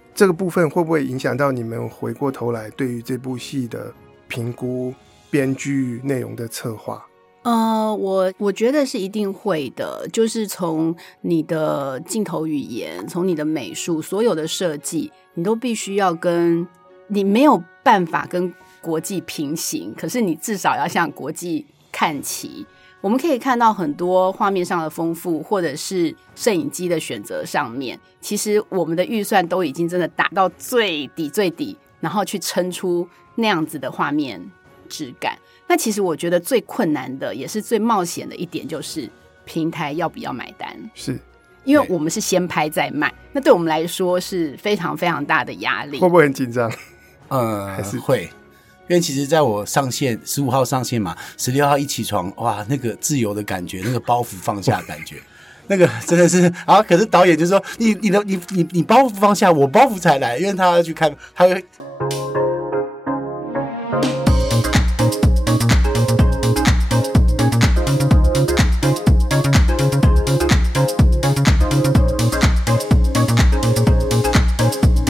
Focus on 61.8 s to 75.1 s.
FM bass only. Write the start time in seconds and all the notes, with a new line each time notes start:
64.27 A#1
64.51 A#2
64.64 A#1
64.75 A#1
64.99 A#2
65.23 A#1
65.47 A#2
65.60 A#2
65.71 A#1
65.95 A#2
66.08 A#2
66.19 A#1
66.43 A#2
66.56 A#1
66.67 A#1
66.91 A#2
67.15 A#1
67.28 A#2
67.39 A#2
67.52 A#2
67.63 A#1
67.87 C#3
68.00 C#3
68.11 C#2
68.35 C#3
68.48 C#2
68.59 C#2
68.83 C#3
69.07 C#2
69.31 C#3
69.44 C#3
69.55 C#2
69.79 C#3
69.92 C#3
70.03 C#2
70.27 C#3
70.40 C#2
70.51 C#2
70.75 C#3
70.99 C#2
71.13 C#3
71.23 C#3
71.36 C#3
71.47 C#2
71.71 C#3
71.84 C#3
71.95 A#1
72.19 A#2
72.32 A#1
72.43 A#1
72.67 A#2
72.91 A#1
73.15 A#2
73.28 A#2
73.39 A#1
73.63 A#2
73.76 A#2
73.87 A#1
74.11 A#2
74.24 A#1
74.35 A#1
74.59 A#2
74.83 A#1
74.96 A#2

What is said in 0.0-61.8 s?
这个部分，会不会影响到你们回过头来对于这部戏的评估、编剧内容的策划？呃，我我觉得是一定会的，就是从你的镜头语言，从你的美术，所有的设计，你都必须要跟，你没有办法跟。国际平行，可是你至少要向国际看齐。我们可以看到很多画面上的丰富，或者是摄影机的选择上面，其实我们的预算都已经真的打到最底最底，然后去撑出那样子的画面质感。那其实我觉得最困难的，也是最冒险的一点，就是平台要不要买单？是因为我们是先拍再卖，那对我们来说是非常非常大的压力。会不会很紧张？呃， 还是会。因为其实，在我上线十五号上线嘛，十六号一起床，哇，那个自由的感觉，那个包袱放下的感觉，那个真的是啊。可是导演就说：“你、你的、你、你、你包袱放下，我包袱才来。”因为他要去看，他会